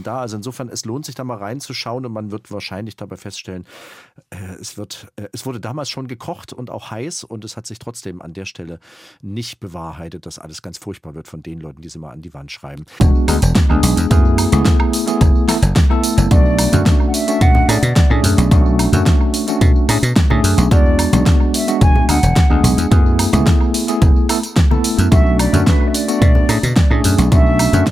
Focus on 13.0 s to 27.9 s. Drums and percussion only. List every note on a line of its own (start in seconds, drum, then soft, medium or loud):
13.01 kick loud
13.01 closed hi-hat medium
13.01 tambourine soft
13.28 open hi-hat loud
13.28 tambourine medium
13.28 high woodblock medium
13.42 closed hi-hat medium
13.42 tambourine soft
13.55 kick loud
13.55 snare loud
13.55 closed hi-hat medium
13.55 tambourine soft
13.83 open hi-hat loud
13.83 tambourine medium
13.97 closed hi-hat medium
13.97 tambourine soft
14.11 kick loud
14.11 closed hi-hat medium
14.11 tambourine soft
14.38 open hi-hat loud
14.38 tambourine medium
14.38 high woodblock medium
14.52 closed hi-hat medium
14.52 tambourine soft
14.65 kick loud
14.65 snare loud
14.65 closed hi-hat medium
14.65 tambourine soft
14.80 high woodblock medium
14.93 open hi-hat loud
14.93 tambourine medium
15.08 closed hi-hat medium
15.08 tambourine soft
15.21 kick loud
15.21 closed hi-hat medium
15.21 tambourine soft
15.48 snare medium
15.48 open hi-hat loud
15.48 tambourine medium
15.48 high woodblock medium
15.63 closed hi-hat medium
15.63 tambourine soft
15.76 kick loud
15.76 snare loud
15.76 closed hi-hat medium
15.76 tambourine soft
16.04 open hi-hat loud
16.04 tambourine medium
16.18 closed hi-hat medium
16.18 tambourine soft
16.31 kick loud
16.31 closed hi-hat medium
16.31 tambourine soft
16.59 open hi-hat loud
16.59 tambourine medium
16.59 high woodblock medium
16.73 closed hi-hat medium
16.73 tambourine soft
16.73 high conga loud
16.73 low conga medium
16.86 kick loud
16.86 snare loud
16.86 closed hi-hat medium
16.86 tambourine soft
17.14 open hi-hat loud
17.14 tambourine medium
17.28 closed hi-hat medium
17.28 tambourine soft
17.41 kick loud
17.41 closed hi-hat medium
17.41 tambourine soft
17.55 low conga loud
17.69 open hi-hat loud
17.69 tambourine medium
17.69 high woodblock medium
17.83 closed hi-hat medium
17.83 tambourine soft
17.83 high conga medium
17.96 kick loud
17.96 snare loud
17.96 closed hi-hat medium
17.96 tambourine soft
18.24 open hi-hat loud
18.24 tambourine medium
18.24 low conga medium
18.38 closed hi-hat medium
18.38 tambourine soft
18.51 kick loud
18.51 closed hi-hat medium
18.51 tambourine soft
18.79 open hi-hat loud
18.79 tambourine medium
18.79 high woodblock medium
18.93 closed hi-hat medium
18.93 tambourine soft
18.93 high conga medium
18.93 low conga medium
19.06 kick loud
19.06 snare loud
19.06 closed hi-hat medium
19.06 tambourine soft
19.34 open hi-hat loud
19.34 tambourine medium
19.48 closed hi-hat medium
19.48 tambourine soft
19.61 kick loud
19.61 closed hi-hat medium
19.61 tambourine soft
19.89 open hi-hat loud
19.89 tambourine medium
19.89 high woodblock medium
20.03 closed hi-hat medium
20.03 tambourine soft
20.16 kick loud
20.16 snare loud
20.16 closed hi-hat medium
20.16 tambourine soft
20.30 high conga medium
20.44 open hi-hat loud
20.44 tambourine medium
20.58 closed hi-hat medium
20.58 tambourine soft
20.71 kick loud
20.71 closed hi-hat medium
20.71 tambourine soft
20.99 open hi-hat loud
20.99 tambourine medium
20.99 high woodblock medium
21.13 closed hi-hat medium
21.13 tambourine soft
21.13 high conga medium
21.13 low conga medium
21.26 kick loud
21.26 snare loud
21.26 closed hi-hat medium
21.26 tambourine soft
21.54 open hi-hat loud
21.54 tambourine medium
21.68 closed hi-hat medium
21.68 tambourine soft
21.81 kick loud
21.81 closed hi-hat medium
21.81 tambourine soft
21.96 low conga medium
22.09 open hi-hat loud
22.09 tambourine medium
22.09 high woodblock medium
22.23 closed hi-hat medium
22.23 tambourine soft
22.23 high conga medium
22.36 kick loud
22.36 snare loud
22.36 closed hi-hat medium
22.36 tambourine soft
22.64 open hi-hat loud
22.64 tambourine medium
22.64 low conga loud
22.78 closed hi-hat medium
22.78 tambourine soft
22.92 kick loud
22.92 closed hi-hat medium
22.92 tambourine soft
23.19 open hi-hat loud
23.19 tambourine medium
23.19 high woodblock medium
23.33 closed hi-hat medium
23.33 tambourine soft
23.33 high conga loud
23.33 low conga medium
23.46 kick loud
23.46 snare loud
23.46 closed hi-hat medium
23.46 tambourine soft
23.74 open hi-hat loud
23.74 tambourine medium
23.88 closed hi-hat medium
23.88 tambourine soft
24.02 kick loud
24.02 closed hi-hat soft
24.02 tambourine soft
24.29 open hi-hat loud
24.29 tambourine medium
24.29 high woodblock medium
24.43 closed hi-hat medium
24.43 tambourine soft
24.56 kick loud
24.56 snare loud
24.56 closed hi-hat soft
24.56 tambourine soft
24.71 high conga medium
24.84 open hi-hat loud
24.84 tambourine medium
24.99 closed hi-hat medium
24.99 tambourine soft
25.12 kick loud
25.12 closed hi-hat medium
25.12 tambourine soft
25.39 open hi-hat loud
25.39 tambourine medium
25.39 high woodblock medium
25.54 closed hi-hat medium
25.54 tambourine soft
25.54 high conga loud
25.54 low conga medium
25.67 kick loud
25.67 snare loud
25.67 closed hi-hat medium
25.67 tambourine soft
25.94 open hi-hat loud
25.94 tambourine medium
26.09 closed hi-hat medium
26.09 tambourine soft
26.22 kick loud
26.22 closed hi-hat soft
26.22 tambourine soft
26.35 low conga medium
26.49 open hi-hat loud
26.49 tambourine medium
26.49 high woodblock medium
26.63 closed hi-hat medium
26.63 tambourine soft
26.63 high conga medium
26.76 kick loud
26.76 snare loud
26.76 closed hi-hat medium
26.76 tambourine soft
27.04 open hi-hat loud
27.04 tambourine medium
27.04 low conga medium
27.18 closed hi-hat medium
27.18 tambourine soft
27.32 kick loud
27.32 closed hi-hat medium
27.32 tambourine soft
27.59 open hi-hat loud
27.59 tambourine medium
27.59 high woodblock medium
27.73 closed hi-hat medium
27.73 tambourine soft
27.73 high conga medium
27.73 low conga medium
27.87 kick loud
27.87 snare loud
27.87 closed hi-hat medium
27.87 tambourine soft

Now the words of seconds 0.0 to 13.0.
da. Also insofern, es lohnt sich da mal reinzuschauen und man wird wahrscheinlich dabei feststellen, äh, es wird, äh, es wurde damals schon gekocht und auch heiß und es hat sich trotzdem an der Stelle nicht bewahrheitet, dass alles ganz furchtbar wird von den Leuten, die sie mal an die Wand schreiben.